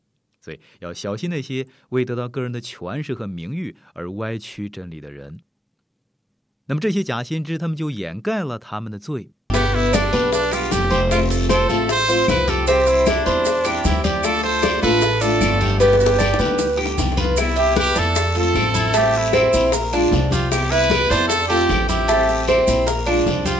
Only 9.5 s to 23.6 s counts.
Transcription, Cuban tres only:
\new Staff \with { instrumentName = "Cuban tres" } { \time 4/4 \key c \major \tempo 4 = 153 b4 d'8 b'4 g'4 c''8~ | c''8 a'8 c''8 a'4 c''4 g'8 | c'4 e'8 c''4 g'4 d''8~ | d''8 a'8 d''8 a'4 d''4 g'8 |
b4 d'8 b'4 g'4 b'8 | r8 e'8 b'8 d'4 a'4 e'8 | a4 c'4 bes'8 d'4 g'8~ | g'8 e'8 b'8 d'4 a'4 e'8 |
a4 c'4 bes'8 d'4 g'8 | }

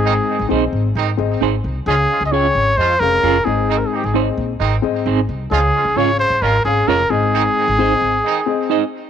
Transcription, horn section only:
\new Staff \with { instrumentName = "Horn section" } { \time 4/4 \key aes \major \tempo 4 = 132 <ees aes c' ees'>16 r16 <ees aes c' ees'>16 r4 r16 <ees aes c' ees'>8 r4. | <f aes des' f'>16 r16 <f aes des' f'>16 r4 r16 <f aes des' f'>8 r4. | <ees aes c' ees'>16 r16 <ees aes c' ees'>16 r4 r16 <ees aes c' ees'>8 r4. | <f aes des' f'>16 r16 <f aes des' f'>16 r4 r16 <f aes des' f'>8 r4. |
<ees aes c' ees'>16 r16 <ees aes c' ees'>16 r4 r16 <ees aes c' ees'>8 r4. | }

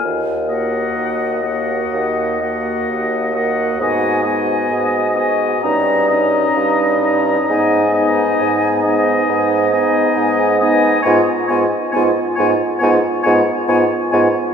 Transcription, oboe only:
\new Staff \with { instrumentName = "Oboe" } { \time 4/4 \key aes \dorian \tempo 4 = 66 r8 ees''4 ees''4 ees''4 ees''8 | ees''8 ees''4 ees''8 ees''8 ees''4 ees''8 | ees''8 ees''4 ees''4 ees''4 ees''8 | \key cis \mixolydian cis''8 cis''8 cis''8 cis''8 cis''8 cis''8 cis''8 cis''8 | }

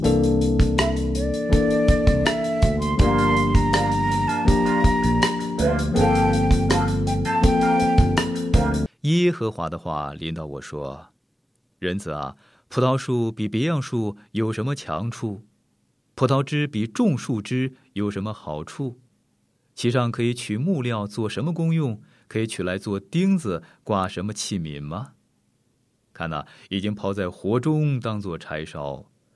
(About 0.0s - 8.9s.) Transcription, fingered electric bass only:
\new Staff \with { instrumentName = "Fingered electric bass" } { \clef bass \time 4/4 \key g \dorian \tempo 4 = 81 c,4.~ c,16 r4 c,16 r8 d,8 | g,,4.~ g,,16 r4 bes,,16 r8 d,8 | g,,4.~ g,,16 r4 g,,16 r8 d,8 | }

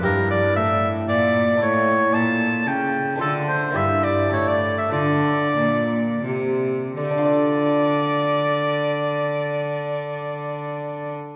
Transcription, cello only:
\new Staff \with { instrumentName = "Cello" } { \clef bass \time 3/4 \key d \minor \tempo 4 = 97 g,4 a,4 bes,4 | a,4 bes,4 cis4 | d4 g,4 a,4 | d4 bes,4 c4 |
d2.~ | d2. | }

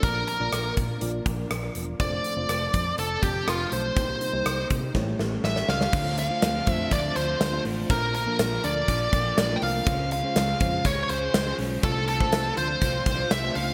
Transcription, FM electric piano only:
<<
  \new Staff \with { instrumentName = "FM electric piano" } { \time 4/4 \key f \mixolydian \tempo 4 = 122 <bes d' f' d''>8. <bes d' f' d''>4 r16 <bes d' f' d''>4.~ <bes d' f' d''>16 r16 | <a d' f' c''>8. <a d' f' c''>4.~ <a d' f' c''>16 r4 <a d' f' c''>8 | <bes ees' g' c''>8. <bes ees' g' c''>4 r16 <a e' g' cis''>4.~ <a e' g' cis''>16 r16 | \key d \minor <a d' f' c''>8. <a d' f' c''>8. <a d' f' c''>4. r16 <a d' f' c''>16 <a d' f' c''>8 |
<d' f' a' bes'>8. <bes d' f' bes'>8. <d' f' a' bes'>4. r16 <a d' f' bes'>16 <a d' f' bes'>8 | <aes des' f' c''>8. <aes des' f' c''>8. <aes des' f' c''>4. r16 <aes des' f' c''>16 <aes des' f' c''>8 | <a d' f' c''>8. <a d' f' c''>8. <a d' f' c''>4. r16 <a d' f' c''>16 <a d' f' c''>8 | }
  \new Staff \with { instrumentName = "FM electric piano" } { \clef bass \time 4/4 \key f \mixolydian bes,4. r2 r8 | r1 | c4. r8 a,4. r8 | \key d \minor d4. r2 r8 |
bes,4. r2 r8 | des4. r2 r8 | c4. r2 r8 | }
>>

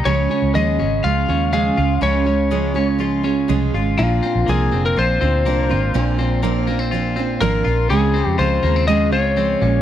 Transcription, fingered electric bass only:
\new Staff \with { instrumentName = "Fingered electric bass" } { \clef bass \time 4/4 \key des \lydian \tempo 4 = 122 des,8 r16 des,16 ees,8 aes,,8 des,8 ees,4 des,8 | des,2. c,8 aes,,8 | bes,,8 r16 bes,,16 c,8 f,,8 bes,,8 d,8 c,8 aes,,8 | bes,,2. aes,,8 bes,,8 |
des,8. f,16 des,8 ees,4 des,4 bes,,8 | }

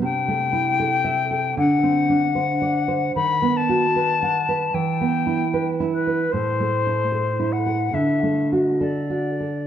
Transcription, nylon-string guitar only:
\new Staff \with { instrumentName = "Nylon-string guitar" } { \time 4/4 \key d \mixolydian \tempo 4 = 76 \tuplet 3/2 { c8 a8 e'8 a'8 e''8 a'8 d8 c'8 d'8 c''8 d''8 c''8 } | \tuplet 3/2 { dis8 b8 fis'8 b'8 fis''8 b'8 e8 b8 e'8 b'8 e'8 b'8 } | \tuplet 3/2 { a,8 a8 e'8 a'8 e'8 a'8 d8 a8 fis'8 a'8 fis'8 a'8 } | }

